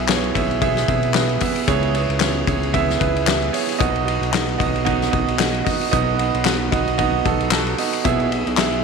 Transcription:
Already playing: analog synth bass B1, grand piano B2 B3 E4 G#4 E5
0.08 grand piano B3 E4 G#4 C#5, snare, clap, ride
0.24 ride
0.34 analog synth bass B1, grand piano B3 E4 G#4 E5, kick, ride
0.51 ride
0.62 grand piano B3 E4 G#4 E5, kick, ride
0.77 snare, ride
0.88 analog synth bass B1, grand piano B3 E4 G#4 E5, kick, ride
1.03 ride
1.14 grand piano B3 E4 G#4 B4, snare, clap, ride
1.29 ride
1.40 grand piano B3 E4 G#4 E5, kick, open hi-hat, ride
1.56 ride
1.68 analog synth bass C#2, grand piano C#3 B3 E4 G#4 C#5, kick, hi-hat pedal, ride
1.83 ride
1.95 grand piano B3 E4 G#4 C#5, ride
2.09 analog synth bass C#2, ride
2.20 grand piano B3 E4 G#4 C#5, snare, clap, ride
2.47 analog synth bass C#2, grand piano B3 E4 G#4 C#5, kick, ride
2.63 ride
2.73 grand piano B3 E4 G#4 E5, kick, ride
2.90 snare
3.00 analog synth bass C#2, grand piano B3 E4 G#4 B4, kick, ride
3.16 ride
3.26 grand piano B3 E4 G#4 E5, snare, clap, ride
3.42 ride
3.53 grand piano B3 E4 G#4 C#5, open hi-hat, ride
3.69 ride
3.79 analog synth bass B1, grand piano B2 B3 D#4 F#4 D#5, kick, hi-hat pedal, ride
3.96 ride
4.05 grand piano B3 D#4 F#4 D#5, ride
4.21 analog synth bass B1, ride
4.32 grand piano B3 D#4 F#4 D#5, snare, clap, ride
4.49 ride
4.58 analog synth bass B1, grand piano B3 D#4 F#4 D#5, kick, ride
4.75 ride
4.85 grand piano B3 D#4 F#4 D#5, kick, ride
5.02 snare, ride
5.11 analog synth bass B1, grand piano B3 D#4 F#4 D#5, kick, ride
5.28 ride
5.38 grand piano B3 D#4 F#4 D#5, snare, clap, ride
5.54 ride
5.64 grand piano B3 D#4 F#4 D#5, kick, open hi-hat, ride
5.81 ride
5.91 analog synth bass B1, grand piano B2 B3 D#4 F#4 D#5, kick, hi-hat pedal, ride
6.17 grand piano B3 D#4 F#4 B4, ride
6.34 analog synth bass B1, ride
6.45 grand piano B3 D#4 F#4 B4, snare, clap, ride
6.71 analog synth bass B1, grand piano B3 D#4 F#4 D#5, kick, ride
6.88 ride
6.98 grand piano B3 D#4 F#4 D#5, kick, ride
7.25 analog synth bass B1, grand piano B3 D#4 F#4 A4, kick, ride
7.40 ride
7.51 grand piano B3 D#4 F#4 A4, snare, clap, ride
7.67 ride
7.78 grand piano B3 D#4 F#4 D#5, open hi-hat, ride
7.93 ride
8.04 analog synth bass B1, grand piano B2 B3 E4 G#4 E5, kick, hi-hat pedal, ride
8.20 ride
8.30 grand piano B3 E4 G#4 E5, ride
8.47 analog synth bass B1, ride
8.57 grand piano B3 E4 G#4 E5, snare, clap, ride
8.72 ride

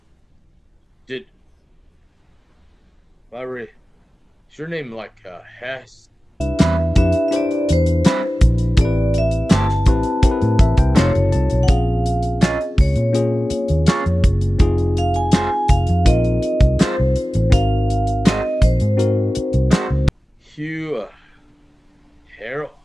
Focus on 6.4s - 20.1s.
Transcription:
Already playing: fingered electric bass C2, tine electric piano D4 E4 G4 B4, vibraphone E5
6.41 closed hi-hat
6.59 fingered electric bass E2, clean electric guitar G3 C4 E4 B4, snare, closed hi-hat
6.96 fingered electric bass F2, tine electric piano D4 E4 G4 B4, vibraphone E5, kick, closed hi-hat
7.12 closed hi-hat
7.28 tine electric piano D4 E4 G4, vibraphone E5, closed hi-hat
7.33 tine electric piano C5, vibraphone D5
7.51 closed hi-hat
7.69 fingered electric bass E2, vibraphone C5, closed hi-hat
7.86 closed hi-hat
8.05 clean electric guitar G3 C4 E4 B4, snare, closed hi-hat
8.41 fingered electric bass A#1, kick, closed hi-hat
8.58 closed hi-hat
8.77 fingered electric bass A1, tine electric piano C4 E4 G4 A4, kick, closed hi-hat
8.81 tine electric piano B4, vibraphone D5
9.14 closed hi-hat
9.18 vibraphone E5
9.31 closed hi-hat
9.49 fingered electric bass G1, clean electric guitar A3 E4 G4 C5, vibraphone A5, snare, closed hi-hat
9.69 snare
9.86 fingered electric bass A1, tine electric piano C4 E4 G4 B4, kick, closed hi-hat
10.03 closed hi-hat
10.22 tine electric piano C4 E4 G4 A#4, kick, closed hi-hat
10.31 tine electric piano B4
10.41 fingered electric bass A2, closed hi-hat
10.59 fingered electric bass A1, tine electric piano E5, kick, closed hi-hat
10.77 fingered electric bass C2, tine electric piano G5, kick, closed hi-hat
10.95 fingered electric bass F1, tine electric piano C3 D#4 F4 A4 A5, clean electric guitar A3 D#4 F4 C5, vibraphone C#5, snare, closed hi-hat
11.15 fingered electric bass F#1, closed hi-hat
11.32 fingered electric bass C2, tine electric piano A5, closed hi-hat
11.50 fingered electric bass B1, closed hi-hat
11.63 vibraphone F#5
11.67 fingered electric bass A#1, tine electric piano C4 C#4 F4 G#4, vibraphone F5, kick, closed hi-hat
12.06 closed hi-hat
12.23 closed hi-hat
12.41 clean electric guitar C#4 F4 G#4 C#5, vibraphone D#5, snare, closed hi-hat
12.61 closed hi-hat
12.78 fingered electric bass C#2, vibraphone C#5, kick, open hi-hat
12.96 fingered electric bass A#2, closed hi-hat
13.13 tine electric piano A#3 C#4 F4 G#4, closed hi-hat
13.50 muted fingered electric bass stroke, closed hi-hat
13.68 fingered electric bass D#2, closed hi-hat
13.86 clean electric guitar C#4 F4 G#4 C#5, snare, closed hi-hat
14.06 fingered electric bass F2, closed hi-hat
14.24 fingered electric bass F#1, kick, closed hi-hat
14.41 closed hi-hat
14.59 fingered electric bass F1, tine electric piano C4 D#4 F4 G#4, kick, closed hi-hat
14.78 closed hi-hat
14.97 vibraphone F5, closed hi-hat
15.14 vibraphone G#5, closed hi-hat
15.32 clean electric guitar G#3 D#4 F4 C5, vibraphone G#5, snare, closed hi-hat
15.68 fingered electric bass F1, vibraphone F5, kick, closed hi-hat
15.87 fingered electric bass F2, closed hi-hat
16.05 fingered electric bass A#1, tine electric piano C4 D#4 F4 A#4, vibraphone D#5, kick, closed hi-hat
16.24 closed hi-hat
16.42 closed hi-hat
16.60 fingered electric bass C2, kick, closed hi-hat
16.79 clean electric guitar G#3 D#4 F4 C5, vibraphone C5, muted fingered electric bass stroke, snare, closed hi-hat
17.00 fingered electric bass C2
17.16 closed hi-hat
17.34 fingered electric bass A1, closed hi-hat
17.50 fingered electric bass G#1, tine electric piano C4 D#4 F#4 A#4, vibraphone F5, kick, closed hi-hat
17.90 closed hi-hat
18.07 closed hi-hat
18.25 clean electric guitar G#3 D#4 F#4 C5, vibraphone D#5, snare, closed hi-hat
18.62 fingered electric bass A#1, vibraphone C5, kick, closed hi-hat
18.80 fingered electric bass G#2, closed hi-hat
18.97 tine electric piano C4 D#4 F#4 A#4, closed hi-hat
19.35 muted fingered electric bass stroke, closed hi-hat
19.53 fingered electric bass C2, closed hi-hat
19.71 clean electric guitar G#3 D#4 F#4 C5, snare, closed hi-hat
19.90 fingered electric bass C#2

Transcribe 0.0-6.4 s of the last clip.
Did. Larry. Is your name like uh, Hess?